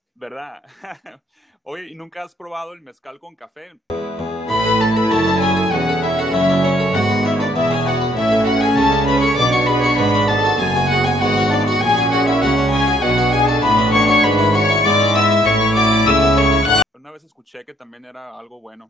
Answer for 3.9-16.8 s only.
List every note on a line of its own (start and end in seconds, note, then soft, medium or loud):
3.90 4.17 E2 soft
3.90 4.19 G#3 soft
3.90 4.16 B3 soft
3.90 4.16 E4 soft
3.90 4.20 E4 soft
3.90 4.16 G#4 soft
3.90 4.20 B4 soft
4.19 4.27 E2 soft
4.19 4.47 E2 soft
4.19 4.51 B3 soft
4.19 4.51 G#4 medium
4.19 4.51 G#4 soft
4.49 5.08 A1 medium
4.49 5.07 A2 medium
4.49 5.08 A2 soft
4.49 5.69 E4 medium
4.49 4.79 B4 loud
4.49 4.82 B5 loud
4.49 4.79 B5 loud
4.66 4.82 A4 medium
4.81 4.97 A4 medium
4.81 4.96 B4 soft
4.81 4.98 A5 medium
4.81 4.97 A5 medium
4.96 5.13 A4 medium
4.96 5.12 B4 medium
4.96 5.13 B5 medium
5.11 5.72 F#1 medium
5.11 5.69 F#2 soft
5.11 5.72 F#2 medium
5.11 5.28 C#4 soft
5.11 5.42 A4 medium
5.11 5.42 A5 medium
5.11 5.43 A5 loud
5.27 5.43 D4 soft
5.42 5.58 C#4 soft
5.42 5.73 G#4 medium
5.42 5.72 G#5 medium
5.42 5.73 G#5 medium
5.57 5.73 A4 soft
5.71 6.33 E1 medium
5.71 6.33 E2 medium
5.71 6.30 E2 medium
5.71 6.95 C#4 medium
5.71 5.81 F#4 medium
5.71 6.03 F#5 medium
5.71 6.04 F#5 medium
5.89 6.05 A4 medium
6.03 6.18 E4 medium
6.03 6.19 B4 soft
6.03 6.19 E5 medium
6.03 6.20 E5 medium
6.18 6.34 F#4 medium
6.18 6.35 A4 soft
6.18 6.35 F#5 medium
6.18 6.34 F#5 medium
6.32 6.94 F#1 medium
6.32 6.93 F#2 medium
6.32 6.91 F#2 medium
6.32 6.50 C#4 medium
6.32 6.64 E4 medium
6.32 6.63 E5 medium
6.32 6.66 E5 medium
6.50 6.65 D4 soft
6.64 6.95 C#4 medium
6.64 6.81 C#4 soft
6.64 6.72 C#5 medium
6.64 6.97 C#5 medium
6.80 6.95 A4 medium
6.94 7.56 G#1 medium
6.94 7.56 G#2 medium
6.94 7.52 G#2 medium
6.94 7.55 B3 medium
6.94 7.25 F#4 medium
6.94 7.02 F#5 medium
6.94 7.26 F#5 medium
7.10 7.26 B4 medium
7.25 7.41 E4 medium
7.25 7.41 C#5 soft
7.25 7.31 E5 medium
7.25 7.32 E5 medium
7.40 7.56 D4 medium
7.40 7.57 B4 medium
7.40 7.56 D5 medium
7.40 7.47 D5 medium
7.56 8.16 E1 medium
7.56 8.13 E2 medium
7.56 8.16 E2 medium
7.56 7.72 B3 soft
7.56 8.16 B3 medium
7.56 7.71 E4 medium
7.56 7.71 E5 loud
7.56 7.74 E5 medium
7.71 7.86 C#4 soft
7.71 7.77 G#4 medium
7.71 7.86 G#5 medium
7.71 7.87 G#5 medium
7.85 8.02 B3 soft
7.85 8.15 F#4 medium
7.85 8.17 F#5 medium
7.85 7.95 F#5 medium
8.02 8.17 B4 soft
8.15 8.77 A1 medium
8.15 8.76 A2 medium
8.15 8.74 A2 medium
8.15 9.36 C#4 medium
8.15 8.46 E4 medium
8.15 8.46 E5 medium
8.32 8.48 A4 medium
8.45 8.61 F#4 medium
8.45 8.62 B4 medium
8.45 8.62 F#5 loud
8.45 8.62 F#5 medium
8.60 8.76 G#4 medium
8.60 8.78 A4 medium
8.60 8.77 G#5 medium
8.76 9.37 C#2 medium
8.76 9.37 C#3 medium
8.76 9.34 C#3 medium
8.76 8.93 C#4 medium
8.76 9.07 A4 medium
8.76 9.07 A5 medium
8.76 9.07 A5 loud
8.92 9.08 D4 medium
9.06 9.24 C#4 soft
9.06 9.22 B4 medium
9.06 9.22 B5 medium
9.06 9.21 B5 medium
9.21 9.38 A4 medium
9.21 9.38 C#5 medium
9.21 9.36 C#6 medium
9.21 9.39 C#6 medium
9.36 9.98 B1 medium
9.36 9.98 B2 medium
9.36 9.96 B2 medium
9.36 10.60 D4 medium
9.36 9.53 D5 medium
9.36 9.52 D6 loud
9.36 9.45 D6 loud
9.53 9.69 F#4 medium
9.53 9.69 C#5 medium
9.53 9.59 C#6 medium
9.53 9.69 C#6 loud
9.66 9.84 G#4 soft
9.66 9.84 B4 medium
9.66 9.73 B5 medium
9.66 9.84 B5 loud
9.82 10.00 F#4 medium
9.82 9.99 C#5 medium
9.82 9.97 C#6 medium
9.82 10.00 C#6 medium
9.97 10.60 G#1 medium
9.97 10.56 G#2 medium
9.97 10.60 G#2 medium
9.97 10.15 B3 soft
9.97 10.29 B4 medium
9.97 10.30 B5 loud
10.14 10.30 C#4 soft
10.28 10.46 B3 medium
10.28 10.59 A4 medium
10.28 10.60 A5 medium
10.28 10.60 A5 loud
10.45 10.61 F#4 medium
10.59 11.20 F#1 medium
10.59 11.19 F#2 medium
10.59 11.17 F#2 medium
10.59 11.81 B3 medium
10.59 10.90 G#4 medium
10.59 10.89 G#5 medium
10.59 10.90 G#5 loud
10.76 10.92 F#4 medium
10.89 11.05 F#4 medium
10.89 11.06 G#4 soft
10.89 11.06 F#5 medium
11.05 11.22 F#4 medium
11.05 11.11 G#4 medium
11.05 11.22 G#5 medium
11.05 11.21 G#5 loud
11.20 11.82 G#1 medium
11.20 11.81 G#2 medium
11.20 11.78 G#2 medium
11.20 11.37 B3 medium
11.20 11.51 F#4 medium
11.20 11.50 F#5 loud
11.20 11.52 F#5 medium
11.38 11.52 C#4 soft
11.51 11.68 B3 soft
11.51 11.66 D4 medium
11.51 11.66 D5 medium
11.66 11.81 F#4 medium
11.66 11.82 F#4 medium
11.66 11.83 F#5 medium
11.66 11.81 F#5 medium
11.81 12.41 A#1 medium
11.81 12.40 A#2 medium
11.81 12.39 A#2 medium
11.81 13.03 C#4 medium
11.81 12.12 G#4 loud
11.81 12.11 G#5 loud
11.98 12.13 F#4 medium
12.12 12.27 F#4 medium
12.12 12.28 G#4 medium
12.12 12.27 F#5 medium
12.26 12.42 E4 medium
12.26 12.43 F#4 medium
12.26 12.43 E5 medium
12.26 12.42 E5 medium
12.41 13.03 C#2 medium
12.41 13.03 C#3 medium
12.41 12.99 C#3 medium
12.41 12.58 C#4 medium
12.41 12.51 F#4 medium
12.41 12.70 F#5 medium
12.41 12.51 F#5 loud
12.58 12.73 D4 soft
12.71 12.88 C#4 soft
12.71 13.02 G#4 medium
12.71 13.03 G#5 medium
12.71 13.02 G#5 loud
12.88 13.03 F#4 medium
13.02 13.63 B1 medium
13.02 13.59 B2 medium
13.02 13.62 B2 medium
13.02 14.85 D4 medium
13.02 13.32 F#4 medium
13.02 13.34 F#5 medium
13.02 13.32 F#5 loud
13.18 13.34 F#4 medium
13.32 13.47 G#4 medium
13.32 13.48 G#4 soft
13.32 13.47 G#5 loud
13.32 13.48 G#5 medium
13.47 13.64 F#4 medium
13.47 13.63 A4 medium
13.47 13.63 A5 loud
13.47 13.54 A5 medium
13.62 14.24 A1 medium
13.62 14.20 A2 medium
13.62 14.23 A2 medium
13.62 13.79 B3 medium
13.62 13.93 B4 medium
13.62 13.93 B5 loud
13.62 13.93 B5 medium
13.78 13.94 C#4 medium
13.93 14.09 B3 soft
13.93 14.08 C#5 medium
13.93 14.06 C#6 loud
13.93 14.08 C#6 loud
14.08 14.24 F#4 medium
14.08 14.24 C#5 medium
14.08 14.23 C#6 loud
14.08 14.25 C#6 loud
14.23 14.85 G#1 medium
14.23 14.81 G#2 medium
14.23 14.84 G#2 medium
14.23 14.55 B4 medium
14.23 14.54 B5 loud
14.23 14.57 B5 medium
14.39 14.55 E4 medium
14.53 14.70 F#4 medium
14.53 14.84 C#5 loud
14.53 14.84 C#6 loud
14.53 14.86 C#6 medium
14.70 14.86 E4 medium
14.85 15.45 G#2 medium
14.85 15.45 G#3 medium
14.85 15.42 G#3 medium
14.85 15.01 B3 medium
14.85 16.64 E4 medium
14.85 15.15 D5 loud
14.85 15.17 D6 loud
14.85 15.16 D6 loud
15.00 15.15 C#4 soft
15.15 15.31 B3 medium
15.15 15.46 E5 loud
15.15 15.45 E6 medium
15.15 15.24 E6 loud
15.31 15.46 E4 medium
15.45 16.06 A1 medium
15.45 16.02 A2 medium
15.45 16.06 A2 medium
15.45 15.76 C#5 medium
15.45 15.54 C#6 loud
15.45 15.76 C#6 loud
15.61 15.77 E4 medium
15.75 15.92 F#4 medium
15.75 16.06 D5 medium
15.75 16.08 D6 medium
15.75 16.06 D6 loud
15.92 16.08 E4 medium
16.06 16.68 C#2 medium
16.06 16.67 C#3 medium
16.06 16.64 C#3 medium
16.06 16.23 A3 medium
16.06 16.37 E5 loud
16.06 16.14 E6 loud
16.06 16.39 E6 loud
16.22 16.37 B3 medium
16.36 16.53 A3 medium
16.36 16.67 C#5 medium
16.36 16.66 C#6 loud
16.36 16.66 C#6 medium
16.52 16.68 E4 medium
16.66 16.82 A1 medium
16.66 16.82 A2 medium
16.66 16.82 D4 medium
16.66 16.82 F#5 loud
16.66 16.82 F#6 loud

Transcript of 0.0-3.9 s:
¿Verdad? Oye, ¿y nunca has probado el mezcal con café?